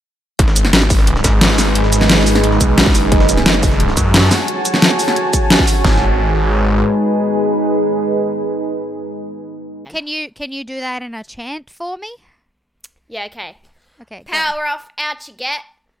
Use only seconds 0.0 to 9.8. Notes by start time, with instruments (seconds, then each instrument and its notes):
0.39 detuned saw bass G#1, ambient pad G#3 D#4 G#4 B4, kick, closed hi-hat
0.48 snare
0.56 closed hi-hat, shaker
0.65 snare, closed hi-hat
0.73 detuned saw bass G#1, snare, closed hi-hat
0.82 snare
0.90 kick, closed hi-hat, open hi-hat, shaker
0.99 snare
1.07 closed hi-hat
1.16 snare
1.24 detuned saw bass G#1, kick, snare, closed hi-hat, shaker
1.41 snare, closed hi-hat
1.50 closed hi-hat
1.58 snare, closed hi-hat, open hi-hat, shaker
1.75 closed hi-hat
1.84 snare
1.92 closed hi-hat, shaker
2.01 snare
2.10 snare, closed hi-hat, open hi-hat
2.18 closed hi-hat
2.27 closed hi-hat, open hi-hat, shaker
2.35 snare
2.44 closed hi-hat
2.52 snare
2.61 detuned saw bass B1, kick, closed hi-hat, shaker
2.78 snare, closed hi-hat
2.86 kick, closed hi-hat
2.95 detuned saw bass F#1, snare, closed hi-hat, open hi-hat, shaker
3.12 detuned saw bass F#1, ambient pad F#4 C#5 G#5 A5, kick, closed hi-hat
3.20 snare
3.29 closed hi-hat, shaker
3.37 snare, closed hi-hat
3.46 detuned saw bass F#1, snare, closed hi-hat
3.54 snare
3.63 kick, closed hi-hat, open hi-hat, shaker
3.71 snare
3.80 closed hi-hat
3.89 snare
3.97 detuned saw bass F#2, kick, closed hi-hat, shaker
4.14 snare, closed hi-hat
4.23 closed hi-hat
4.31 snare, closed hi-hat, open hi-hat, shaker
4.48 closed hi-hat
4.65 closed hi-hat, shaker
4.74 snare
4.82 snare, closed hi-hat
4.91 snare
4.99 open hi-hat, shaker
5.08 snare
5.16 closed hi-hat
5.33 kick, closed hi-hat, shaker
5.50 snare, closed hi-hat
5.59 kick
5.67 open hi-hat, shaker
5.85 detuned saw bass G#1, ambient pad G#3 D#4 G#4 B4, kick, snare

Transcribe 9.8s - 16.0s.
you can you can you do that in a chant for me? yeah, okay. Okay. go. Power off, out you get.